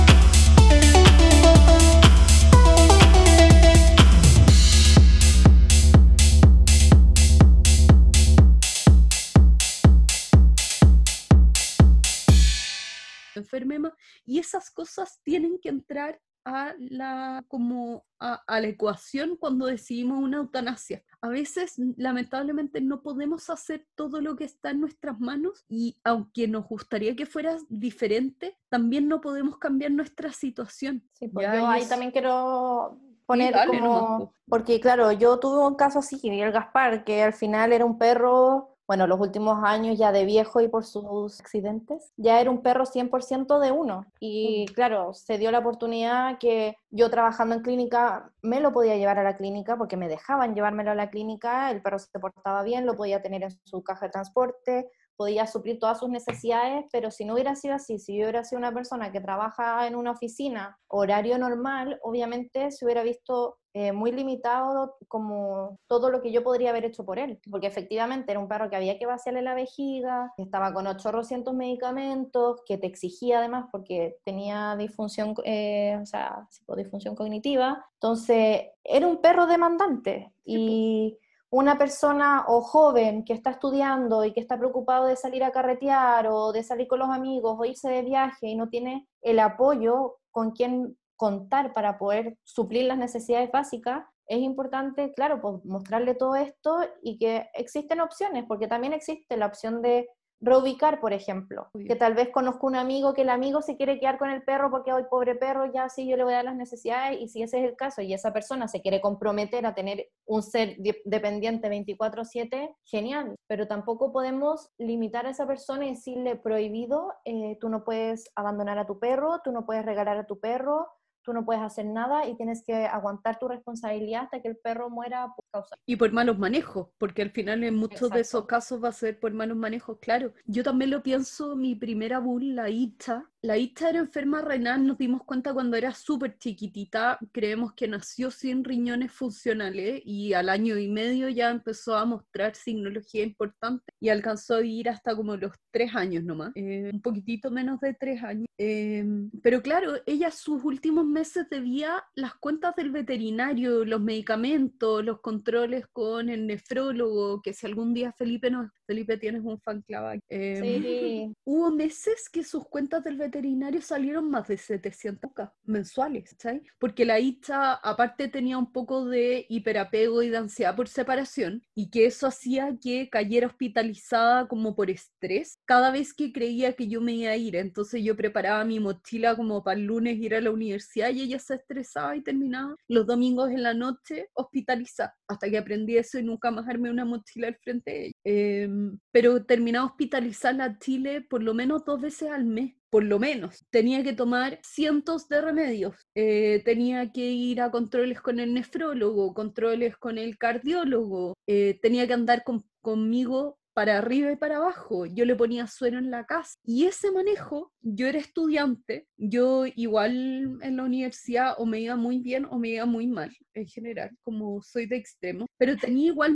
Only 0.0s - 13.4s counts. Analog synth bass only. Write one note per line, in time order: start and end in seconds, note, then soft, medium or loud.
0.21 0.30 D2 medium
0.33 0.42 D2 loud
0.46 0.54 D2 loud
0.70 0.79 D2 medium
0.82 0.91 D2 loud
0.95 1.03 D2 loud
1.19 1.27 D2 medium
1.31 1.40 D2 loud
1.43 1.52 B1 loud
1.68 1.76 D2 medium
1.80 1.89 D2 medium
1.92 2.01 D2 medium
2.16 2.25 D2 medium
2.28 2.37 D2 loud
2.41 2.49 D2 loud
2.65 2.74 D2 medium
2.77 2.86 D2 loud
2.90 2.98 D2 medium
3.14 3.23 D2 medium
3.26 3.35 D2 loud
3.38 3.47 D2 medium
3.63 3.71 D2 medium
3.75 3.84 D2 loud
3.87 3.96 D2 medium
4.12 4.20 D2 medium
4.23 4.32 D2 medium
4.36 4.45 D2 loud
4.60 4.69 D2 medium
4.72 4.81 D2 loud
4.85 4.93 D2 medium
5.09 5.18 D2 medium
5.21 5.30 D2 loud
5.34 5.42 B1 medium
5.58 5.67 D2 medium
5.70 5.79 D2 loud
5.82 5.91 D2 medium
6.07 6.15 D2 medium
6.19 6.28 D2 loud
6.31 6.40 D2 medium
6.56 6.64 D2 medium
6.67 6.76 D2 loud
6.80 6.88 D2 medium
7.04 7.13 D2 medium
7.16 7.25 D2 loud
7.29 7.37 D2 medium
7.53 7.62 D2 medium
7.65 7.74 D2 loud
7.78 7.86 D2 medium
8.02 8.11 D2 medium
8.14 8.23 D2 medium
8.26 8.35 D2 loud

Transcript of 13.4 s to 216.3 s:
enferme más, y esas cosas tienen que entrar a la, como a, la ecuación cuando decidimos una eutanasia. A veces, lamentablemente, no podemos hacer todo lo que está en nuestras manos y aunque nos gustaría que fuera diferente, también no podemos cambiar nuestra situación. Sí, pues yo ahí también quiero poner como... Porque claro, yo tuve un caso así, el Gaspar, que al final era un perro bueno, los últimos años ya de viejo y por sus accidentes, ya era un perro 100% de uno. Y claro, se dio la oportunidad que yo trabajando en clínica me lo podía llevar a la clínica porque me dejaban llevármelo a la clínica, el perro se portaba bien, lo podía tener en su caja de transporte, podía suplir todas sus necesidades, pero si no hubiera sido así, si yo hubiera sido una persona que trabaja en una oficina, horario normal, obviamente se hubiera visto eh, muy limitado como todo lo que yo podría haber hecho por él, porque efectivamente era un perro que había que vaciarle la vejiga, que estaba con 800 medicamentos, que te exigía además porque tenía disfunción, eh, o sea, disfunción cognitiva, entonces era un perro demandante y una persona o joven que está estudiando y que está preocupado de salir a carretear o de salir con los amigos o irse de viaje y no tiene el apoyo con quien contar para poder suplir las necesidades básicas, es importante, claro, pues mostrarle todo esto y que existen opciones, porque también existe la opción de reubicar, por ejemplo, que tal vez conozco un amigo que el amigo se quiere quedar con el perro porque hoy pobre perro, ya sí yo le voy a dar las necesidades y si ese es el caso y esa persona se quiere comprometer a tener un ser dependiente 24/7, genial, pero tampoco podemos limitar a esa persona y decirle prohibido, eh, tú no puedes abandonar a tu perro, tú no puedes regalar a tu perro, tú no puedes hacer nada y tienes que aguantar tu responsabilidad hasta que el perro muera por causa. Y por malos manejos, porque al final en muchos de esos casos va a ser por malos manejos, claro. Yo también lo pienso, mi primera bull, la Ita, la Ita era enferma renal, nos dimos cuenta cuando era súper chiquitita, creemos que nació sin riñones funcionales y al año y medio ya empezó a mostrar signología importante y alcanzó a vivir hasta como los tres años nomás, eh, un poquitito menos de tres años. Eh, pero claro, ella sus últimos meses debía las cuentas del veterinario, los medicamentos, los controles con el nefrólogo, que si algún día Felipe no, Felipe tienes un fan clava. Em, hubo meses que sus cuentas del veterinario salieron más de 700 mensuales, ¿sabes? Porque la hija aparte tenía un poco de hiperapego y de ansiedad por separación y que eso hacía que cayera hospitalizada como por estrés cada vez que creía que yo me iba a ir. Entonces yo preparaba mi mochila como para el lunes ir a la universidad y ella se estresaba y terminaba los domingos en la noche hospitalizada, hasta que aprendí eso y nunca más armé una mochila al frente de ella. Em, pero terminaba hospitalizada a Chile por lo menos dos veces al mes por lo menos. Tenía que tomar cientos de remedios. Eh, tenía que ir a controles con el nefrólogo, controles con el cardiólogo. Eh, tenía que andar conmigo para arriba y para abajo, yo le ponía suero en la casa. Y ese manejo, yo era estudiante, yo igual en la universidad o me iba muy bien o me iba muy mal, en general, como soy de extremo, pero tenía igual